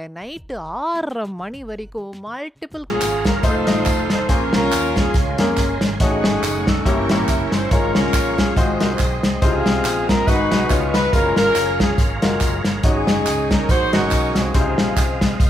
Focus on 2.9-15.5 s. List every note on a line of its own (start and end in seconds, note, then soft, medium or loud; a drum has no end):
2.90 3.22 C#3 medium
2.90 3.04 A#3 medium
2.90 3.04 F4 medium
2.90 3.40 F4 medium
2.90 3.05 G#4 medium
2.90 3.21 G#4 medium
2.90 3.43 G#4 medium
2.90 3.05 C#5 medium
2.90 3.43 C#5 medium
2.90 4.27 F5 medium
2.90 3.43 A#5 medium
3.01 3.37 G#1 medium
3.01 clap loud
3.01 closed hi-hat medium
3.01 tambourine loud
3.24 3.44 A#4 medium
3.24 kick medium
3.24 snare loud
3.24 closed hi-hat medium
3.24 tambourine soft
3.43 3.64 F1 medium
3.43 3.63 A3 medium
3.43 3.63 D#4 medium
3.43 4.26 D#4 medium
3.43 3.63 F4 medium
3.43 4.28 A4 medium
3.43 4.25 A4 medium
3.43 4.10 C5 loud
3.43 3.63 C5 medium
3.43 4.28 D#5 medium
3.43 5.98 C6 medium
3.43 kick loud
3.43 closed hi-hat medium
3.43 tambourine medium
3.67 3.83 A1 medium
3.67 4.01 A3 medium
3.67 4.01 D#4 medium
3.67 4.01 F4 medium
3.67 4.01 D#5 medium
3.67 snare loud
3.67 closed hi-hat medium
3.67 tambourine medium
3.86 4.23 F1 medium
3.86 kick medium
3.86 clap medium
3.86 closed hi-hat medium
3.86 tambourine medium
4.10 4.28 C5 medium
4.10 snare medium
4.10 closed hi-hat medium
4.10 tambourine medium
4.29 4.50 A#1 loud
4.29 4.92 A#2 medium
4.29 4.75 A#3 medium
4.29 5.98 C#4 medium
4.29 4.75 C#4 medium
4.29 4.54 C#4 medium
4.29 4.54 F4 medium
4.29 4.75 G#4 medium
4.29 5.98 A#4 medium
4.29 4.53 A#4 medium
4.29 4.75 C5 medium
4.29 5.98 G#5 medium
4.29 kick loud
4.29 closed hi-hat medium
4.29 tambourine medium
4.53 4.69 C2 medium
4.53 5.15 C#4 medium
4.53 5.15 F4 medium
4.53 4.94 A#4 loud
4.53 snare loud
4.53 closed hi-hat medium
4.53 tambourine medium
4.72 5.09 D#2 medium
4.72 clap loud
4.72 closed hi-hat medium
4.72 tambourine loud
4.96 5.15 G#4 medium
4.96 kick medium
4.96 snare loud
4.96 closed hi-hat medium
4.96 tambourine soft
5.14 5.35 C#2 medium
5.14 5.97 G#3 medium
5.14 5.97 C#4 soft
5.14 5.55 F4 medium
5.14 kick loud
5.14 closed hi-hat medium
5.14 tambourine medium
5.38 5.55 F2 medium
5.38 5.72 A#3 medium
5.38 5.72 C#4 medium
5.38 5.72 G#4 medium
5.38 5.72 A#4 medium
5.38 snare medium
5.38 closed hi-hat medium
5.38 tambourine medium
5.57 5.78 G1 medium
5.57 kick medium
5.57 clap medium
5.57 closed hi-hat medium
5.57 tambourine medium
5.81 5.97 G#1 medium
5.81 snare medium
5.81 closed hi-hat medium
5.81 tambourine medium
6.00 6.21 A1 loud
6.00 6.63 A2 medium
6.00 6.85 A3 medium
6.00 6.46 A3 medium
6.00 6.82 C#4 medium
6.00 6.46 D#4 medium
6.00 6.82 D#4 medium
6.00 6.46 F#4 medium
6.00 6.63 G#4 medium
6.00 6.46 C#5 medium
6.00 6.85 D#5 medium
6.00 6.85 F#5 medium
6.00 8.54 C#6 medium
6.00 kick loud
6.00 closed hi-hat medium
6.00 tambourine medium
6.24 6.40 G#1 medium
6.24 snare loud
6.24 closed hi-hat medium
6.24 tambourine medium
6.42 6.79 F#1 medium
6.42 clap loud
6.42 closed hi-hat medium
6.42 tambourine loud
6.67 6.84 A4 medium
6.67 kick medium
6.67 snare loud
6.67 closed hi-hat medium
6.67 tambourine soft
6.85 7.06 G1 medium
6.85 7.49 G2 medium
6.85 7.05 A#3 medium
6.85 7.67 C#4 medium
6.85 7.05 E4 medium
6.85 7.68 E4 medium
6.85 7.05 G4 medium
6.85 7.52 A#4 medium
6.85 7.70 A#4 medium
6.85 7.05 C#5 medium
6.85 7.70 E5 medium
6.85 7.70 G5 medium
6.85 kick loud
6.85 closed hi-hat medium
6.85 tambourine medium
7.09 7.25 A1 medium
7.09 7.43 A#3 medium
7.09 7.43 E4 medium
7.09 7.43 G4 medium
7.09 7.43 C#5 medium
7.09 snare loud
7.09 closed hi-hat medium
7.09 tambourine medium
7.28 7.49 F#1 medium
7.28 kick medium
7.28 clap medium
7.28 closed hi-hat medium
7.28 tambourine medium
7.52 7.68 G1 medium
7.52 7.71 C5 loud
7.52 snare medium
7.52 closed hi-hat medium
7.52 tambourine medium
7.71 7.92 G#1 loud
7.71 8.34 G#2 medium
7.71 8.17 G#3 medium
7.71 8.17 C#4 medium
7.71 7.95 C#4 medium
7.71 8.17 F4 medium
7.71 7.95 F4 medium
7.71 9.40 G#4 medium
7.71 7.94 A#4 medium
7.71 8.56 C#5 medium
7.71 8.18 C#5 medium
7.71 8.55 F5 medium
7.71 kick loud
7.71 closed hi-hat medium
7.71 tambourine medium
7.95 8.11 C#2 medium
7.95 8.53 C#4 medium
7.95 8.53 F4 medium
7.95 8.35 A#4 loud
7.95 snare loud
7.95 closed hi-hat medium
7.95 tambourine medium
8.13 8.50 A#1 medium
8.13 kick medium
8.13 clap loud
8.13 closed hi-hat medium
8.13 tambourine loud
8.37 8.55 G#4 medium
8.37 kick medium
8.37 snare loud
8.37 closed hi-hat medium
8.37 tambourine medium
8.56 8.77 G#1 medium
8.56 9.20 G#2 medium
8.56 8.76 G#3 medium
8.56 9.38 C4 medium
8.56 8.76 D#4 medium
8.56 8.99 F4 medium
8.56 8.76 F#4 medium
8.56 8.76 C5 medium
8.56 10.68 D#5 medium
8.56 9.41 C6 medium
8.56 kick loud
8.56 closed hi-hat medium
8.56 tambourine medium
8.80 8.96 C2 medium
8.80 9.14 G#3 medium
8.80 9.14 D#4 medium
8.80 9.14 F#4 medium
8.80 8.85 A#4 medium
8.80 snare loud
8.80 closed hi-hat medium
8.80 tambourine medium
8.86 9.16 C5 medium
8.99 9.20 B1 medium
8.99 kick medium
8.99 clap medium
8.99 closed hi-hat medium
8.99 tambourine medium
9.23 9.39 C2 medium
9.23 snare loud
9.23 closed hi-hat medium
9.23 tambourine medium
9.42 9.63 C#2 medium
9.42 9.88 C3 medium
9.42 10.05 C#3 medium
9.42 10.27 C4 medium
9.42 10.24 C4 medium
9.42 9.88 D#4 medium
9.42 9.48 E4 soft
9.42 10.24 F4 medium
9.42 10.05 G#4 medium
9.42 9.88 C5 medium
9.42 10.27 F5 medium
9.42 kick loud
9.42 closed hi-hat medium
9.42 tambourine medium
9.47 9.90 F4 medium
9.66 9.82 C2 medium
9.66 snare loud
9.66 closed hi-hat medium
9.66 tambourine medium
9.84 10.21 A#1 medium
9.84 clap loud
9.84 closed hi-hat medium
9.84 tambourine loud
10.09 10.27 A#4 loud
10.09 kick medium
10.09 snare loud
10.09 closed hi-hat medium
10.09 tambourine medium
10.26 10.48 G#1 medium
10.26 10.67 G#2 medium
10.26 10.47 G#3 medium
10.26 10.47 D#4 medium
10.26 10.75 D#4 medium
10.26 10.75 F#4 medium
10.26 10.47 F#4 medium
10.26 10.70 G#4 medium
10.26 10.75 B4 medium
10.26 10.47 B4 medium
10.26 10.70 F#5 medium
10.26 10.70 B5 medium
10.26 kick loud
10.26 closed hi-hat medium
10.26 tambourine medium
10.51 10.67 B1 medium
10.51 10.70 G#3 medium
10.51 10.68 D#4 medium
10.51 10.70 F#4 medium
10.51 10.70 B4 medium
10.51 snare loud
10.51 closed hi-hat medium
10.51 tambourine soft
10.69 11.06 C#2 loud
10.69 11.10 C#3 medium
10.69 11.05 B3 medium
10.69 11.05 D#4 medium
10.69 11.05 F4 medium
10.69 11.13 B4 medium
10.69 11.05 C#5 medium
10.69 11.12 D#5 medium
10.69 12.82 F5 medium
10.69 11.13 C#6 medium
10.69 kick medium
10.69 clap medium
10.69 closed hi-hat medium
10.69 tambourine medium
10.92 11.10 B4 medium
10.92 snare loud
10.92 closed hi-hat medium
10.92 tambourine medium
11.11 11.34 F#1 loud
11.11 11.59 F#3 medium
11.11 11.58 G#3 medium
11.11 11.37 C#4 medium
11.11 11.58 F4 medium
11.11 11.37 F4 medium
11.11 14.51 G#4 medium
11.11 11.35 A#4 loud
11.11 11.59 A#4 medium
11.11 14.51 C#5 medium
11.11 12.82 A#5 medium
11.11 kick loud
11.11 closed hi-hat medium
11.11 tambourine medium
11.36 11.53 G#1 medium
11.36 12.19 C#4 medium
11.36 11.97 F4 medium
11.36 11.76 A#4 loud
11.36 snare loud
11.36 closed hi-hat medium
11.36 tambourine medium
11.56 11.92 F#1 medium
11.56 clap loud
11.56 closed hi-hat medium
11.56 tambourine loud
11.79 11.98 G#4 medium
11.79 kick medium
11.79 snare loud
11.79 closed hi-hat medium
11.79 tambourine medium
11.98 12.19 G#1 medium
11.98 12.80 G#3 medium
11.98 12.80 A#3 medium
11.98 12.41 F4 medium
11.98 kick loud
11.98 closed hi-hat medium
11.98 tambourine medium
12.22 12.38 F#1 medium
12.22 12.55 G#3 medium
12.22 12.55 F4 medium
12.22 12.55 F#4 medium
12.22 12.56 A#4 medium
12.22 snare loud
12.22 closed hi-hat medium
12.22 tambourine soft
12.40 12.62 F#1 loud
12.40 kick medium
12.40 clap medium
12.40 closed hi-hat medium
12.40 tambourine medium
12.65 12.81 G1 medium
12.65 snare medium
12.65 closed hi-hat medium
12.65 tambourine medium
12.83 13.04 G#1 loud
12.83 13.47 G#2 medium
12.83 13.30 G#3 medium
12.83 13.65 C#4 medium
12.83 13.30 D#4 medium
12.83 13.66 D#4 medium
12.83 13.30 F#4 medium
12.83 13.47 G#4 medium
12.83 13.30 C#5 medium
12.83 14.52 D#5 medium
12.83 kick loud
12.83 closed hi-hat medium
12.83 tambourine medium
13.07 13.24 F#1 medium
13.07 snare loud
13.07 closed hi-hat medium
13.07 tambourine medium
13.26 13.63 C#2 medium
13.26 clap loud
13.26 closed hi-hat medium
13.26 tambourine loud
13.51 13.69 A#4 medium
13.51 kick medium
13.51 snare loud
13.51 closed hi-hat medium
13.51 tambourine medium
13.69 13.90 A#1 medium
13.69 14.51 D#4 medium
13.69 13.92 F#4 medium
13.69 13.94 C5 loud
13.69 kick loud
13.69 closed hi-hat medium
13.69 tambourine medium
13.93 14.09 G#1 medium
13.93 14.26 G#3 medium
13.93 14.51 C#4 medium
13.93 14.26 D#4 medium
13.93 14.51 F#4 medium
13.93 14.26 F#4 medium
13.93 14.36 A#4 loud
13.93 14.26 D#5 medium
13.93 snare loud
13.93 closed hi-hat medium
13.93 tambourine medium
14.11 14.32 B1 medium
14.11 kick medium
14.11 clap medium
14.11 closed hi-hat medium
14.11 tambourine medium
14.35 14.52 C2 medium
14.35 15.50 C4 medium
14.35 15.50 F4 medium
14.35 15.50 G#4 medium
14.35 snare medium
14.35 closed hi-hat medium
14.35 tambourine medium
14.53 14.75 C#2 loud
14.53 15.01 C3 medium
14.53 15.18 C#3 medium
14.53 15.01 D#4 medium
14.53 14.61 E4 medium
14.53 15.50 C5 medium
14.53 15.01 C5 medium
14.53 15.50 D#5 medium
14.53 15.50 F5 medium
14.53 kick loud
14.53 closed hi-hat medium
14.53 tambourine medium
14.60 15.04 F4 medium
14.78 14.95 A#1 medium
14.78 snare loud
14.78 closed hi-hat medium
14.78 tambourine medium
14.97 15.33 C2 medium
14.97 kick medium
14.97 clap loud
14.97 closed hi-hat medium
14.97 tambourine loud
15.21 kick medium
15.21 snare loud
15.21 closed hi-hat medium
15.21 tambourine soft
15.40 15.50 C#2 medium
15.40 kick loud
15.40 closed hi-hat medium
15.40 tambourine medium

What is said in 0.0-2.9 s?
நைட்டு ஆறரை மணி வரைக்கும் மல்டிபிள்